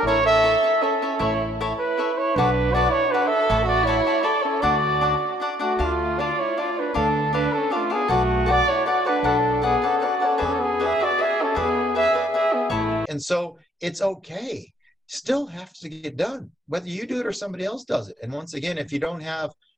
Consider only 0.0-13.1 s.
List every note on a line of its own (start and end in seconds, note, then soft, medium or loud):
0.03 0.54 A1 medium
0.03 0.23 E4 medium
0.03 0.24 C#5 loud
0.07 0.18 E4 medium
0.07 0.18 A4 medium
0.07 0.18 C#5 medium
0.07 0.18 E5 medium
0.25 0.84 A4 medium
0.25 0.84 E5 loud
0.44 0.55 E4 medium
0.44 0.55 A4 medium
0.44 0.56 C#5 medium
0.44 0.56 E5 medium
0.63 0.74 E4 soft
0.63 0.75 A4 medium
0.63 0.75 C#5 medium
0.63 0.75 E5 medium
0.82 1.22 C#4 medium
0.82 0.94 E4 medium
0.82 0.94 A4 soft
0.82 1.24 A4 medium
0.82 0.94 C#5 soft
0.82 0.95 E5 medium
1.02 1.14 E4 soft
1.02 1.14 A4 medium
1.02 1.14 C#5 medium
1.02 1.14 E5 medium
1.19 1.71 A1 medium
1.19 1.32 E4 medium
1.19 1.41 E4 medium
1.19 1.32 A4 medium
1.19 1.33 C#5 medium
1.19 1.41 C#5 medium
1.19 1.33 E5 medium
1.61 1.72 E4 medium
1.61 1.72 A4 medium
1.61 1.73 C#5 medium
1.61 1.73 E5 medium
1.78 2.15 E4 medium
1.78 2.19 B4 medium
1.97 2.10 E4 medium
1.97 2.10 A4 medium
1.97 2.11 C#5 medium
1.97 2.11 E5 medium
2.15 2.36 E4 medium
2.15 2.37 C#5 medium
2.35 2.86 B1 loud
2.35 2.72 D4 medium
2.35 2.49 F#4 medium
2.35 2.49 A4 medium
2.35 2.75 B4 loud
2.35 2.49 B4 medium
2.39 2.50 D5 medium
2.70 2.90 F#4 medium
2.70 2.93 D5 loud
2.75 2.86 F#4 medium
2.75 2.87 A4 medium
2.75 2.87 B4 medium
2.75 2.87 D5 medium
2.89 3.09 E4 medium
2.89 3.13 C#5 loud
3.08 3.28 D4 medium
3.08 3.29 B4 medium
3.14 3.25 F#4 medium
3.14 3.25 A4 medium
3.14 3.25 B4 medium
3.14 3.25 D5 medium
3.27 3.64 A4 medium
3.27 3.67 E5 loud
3.50 3.99 A1 loud
3.50 3.61 C#5 medium
3.50 3.61 E5 medium
3.50 3.61 A5 medium
3.50 3.62 B5 medium
3.65 3.85 F#4 medium
3.65 3.87 D5 medium
3.83 4.25 E4 medium
3.83 4.25 C#5 loud
3.83 3.99 C#5 medium
3.83 3.99 E5 medium
3.87 3.99 A5 medium
3.87 4.00 B5 medium
4.06 4.18 C#5 soft
4.06 4.18 E5 medium
4.06 4.18 A5 medium
4.06 4.19 B5 medium
4.23 4.46 A4 medium
4.23 4.36 C#5 medium
4.23 4.44 D5 loud
4.23 4.36 E5 medium
4.23 4.36 A5 medium
4.23 4.36 B5 medium
4.43 4.65 C#4 medium
4.43 4.63 A4 medium
4.62 5.13 D2 medium
4.62 4.75 D4 medium
4.62 5.41 F#4 medium
4.62 5.40 D5 medium
4.62 4.74 D5 medium
4.62 4.75 F#5 medium
4.62 4.75 A5 loud
5.01 5.13 D4 medium
5.01 5.13 D5 medium
5.01 5.14 F#5 medium
5.01 5.14 A5 medium
5.40 5.52 D4 medium
5.40 5.53 D5 medium
5.40 5.53 F#5 medium
5.40 5.54 A5 medium
5.59 5.81 A3 medium
5.59 5.72 D4 medium
5.59 5.85 F#4 medium
5.59 5.72 D5 medium
5.59 5.72 F#5 medium
5.59 5.73 A5 medium
5.79 6.30 D2 medium
5.79 6.21 A3 medium
5.79 5.91 D4 medium
5.79 5.91 D5 medium
5.79 5.92 F5 medium
5.79 5.92 A5 medium
5.84 6.21 F4 medium
6.19 6.31 D4 medium
6.19 6.42 F4 medium
6.19 6.31 D5 medium
6.19 6.41 D5 medium
6.19 6.31 F5 medium
6.19 6.31 A5 medium
6.39 6.62 E4 medium
6.39 6.60 C#5 medium
6.57 6.69 D4 medium
6.57 6.81 F4 medium
6.57 6.69 D5 soft
6.57 6.80 D5 medium
6.57 6.69 F5 soft
6.57 6.69 A5 medium
6.79 6.95 D4 medium
6.79 6.95 B4 medium
6.94 7.46 D2 loud
6.94 7.07 D4 medium
6.94 7.32 D4 medium
6.94 7.32 A4 loud
6.94 7.07 D5 medium
6.94 7.07 F5 medium
6.94 7.07 A5 medium
7.33 7.45 D4 medium
7.33 7.59 D4 medium
7.33 7.54 B4 medium
7.33 7.46 D5 medium
7.33 7.46 F5 medium
7.33 7.46 A5 medium
7.53 7.74 A4 loud
7.58 7.78 C#4 medium
7.70 7.83 D4 medium
7.70 7.94 F4 medium
7.70 7.83 D5 medium
7.70 7.83 F5 medium
7.70 7.83 A5 medium
7.77 7.96 A3 medium
7.90 8.02 D4 medium
7.90 8.10 G#4 loud
7.90 8.02 D5 soft
7.90 8.02 F5 medium
7.90 8.03 A5 medium
7.94 8.12 B3 medium
8.08 8.59 B1 loud
8.08 8.53 F#4 medium
8.08 8.21 A4 medium
8.08 8.21 B4 medium
8.08 8.22 D5 medium
8.08 8.21 F#5 medium
8.14 8.52 A3 medium
8.46 8.59 A4 medium
8.46 8.59 B4 medium
8.46 8.60 D5 medium
8.46 8.59 F#5 medium
8.50 8.72 F#4 medium
8.50 8.70 D5 loud
8.69 8.88 E4 medium
8.69 8.86 C#5 medium
8.86 8.98 A4 medium
8.86 8.98 B4 medium
8.86 9.08 D5 medium
8.86 8.98 D5 medium
8.86 8.98 F#5 medium
8.91 9.11 F#4 medium
9.05 9.17 A4 medium
9.05 9.17 B4 medium
9.05 9.28 B4 medium
9.05 9.17 D5 medium
9.05 9.17 F#5 medium
9.09 9.28 D4 medium
9.23 9.74 B1 medium
9.23 9.36 A4 medium
9.23 9.64 A4 medium
9.23 9.36 B4 medium
9.23 9.37 D5 medium
9.23 9.36 F#5 medium
9.28 9.65 D4 medium
9.62 9.86 B3 medium
9.62 9.88 G#4 medium
9.62 9.74 A4 medium
9.62 9.75 B4 medium
9.62 9.75 D5 medium
9.62 9.75 F#5 medium
9.82 10.05 C#4 medium
9.82 9.94 A4 medium
9.82 9.95 B4 medium
9.82 9.95 D5 medium
9.82 9.95 F#5 medium
9.86 10.06 A4 medium
10.00 10.25 F#4 medium
10.00 10.13 A4 medium
10.00 10.14 B4 soft
10.00 10.14 D5 soft
10.00 10.14 F#5 medium
10.04 10.27 D5 medium
10.20 10.47 C#4 medium
10.20 10.33 A4 soft
10.20 10.34 B4 soft
10.20 10.34 D5 soft
10.20 10.34 F#5 medium
10.25 10.47 A4 medium
10.38 10.92 E2 medium
10.38 10.52 G#4 medium
10.38 10.52 B4 medium
10.38 10.53 D5 medium
10.38 10.52 E5 medium
10.45 10.50 B3 medium
10.45 10.60 C#4 medium
10.45 10.52 G#4 medium
10.51 10.63 A4 medium
10.58 10.86 B3 medium
10.58 10.88 G#4 medium
10.80 10.92 G#4 medium
10.80 10.92 B4 medium
10.80 10.92 D5 medium
10.80 10.92 E5 medium
10.85 11.04 G#4 medium
10.85 11.06 E5 medium
10.99 11.25 F#4 medium
10.99 11.11 G#4 soft
10.99 11.11 B4 medium
10.99 11.12 D5 medium
10.99 11.12 E5 soft
11.04 11.23 D5 loud
11.18 11.30 G#4 medium
11.18 11.30 B4 soft
11.18 11.30 D5 medium
11.18 11.30 E5 medium
11.18 11.44 E5 medium
11.23 11.44 G#4 medium
11.42 11.59 C#4 medium
11.42 11.59 A4 medium
11.55 12.06 E2 medium
11.55 11.67 G#4 medium
11.55 11.68 B4 medium
11.55 11.68 D5 medium
11.55 11.68 E5 medium
11.59 11.95 B3 medium
11.59 11.93 G#4 medium
11.95 12.06 G#4 medium
11.95 12.07 B4 medium
11.95 12.07 D5 medium
11.95 12.07 E5 medium
11.95 12.14 E5 loud
11.99 12.15 G#4 medium
12.14 12.25 G#4 soft
12.14 12.25 B4 medium
12.14 12.26 D5 medium
12.14 12.26 E5 medium
12.33 12.45 G#4 medium
12.33 12.56 G#4 medium
12.33 12.45 B4 medium
12.33 12.45 D5 medium
12.33 12.55 E5 medium
12.33 12.45 E5 medium
12.53 12.72 B3 medium
12.53 12.71 G#4 medium
12.70 13.06 A1 loud
12.70 13.06 E4 medium
12.70 12.82 C#5 medium
12.70 12.82 E5 medium
12.70 12.82 A5 medium
12.70 12.82 B5 medium
12.74 13.06 A3 medium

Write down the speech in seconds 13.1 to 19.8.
And so it's okay. Still have to get done, whether you do it or somebody else does it. And once again, if you don't have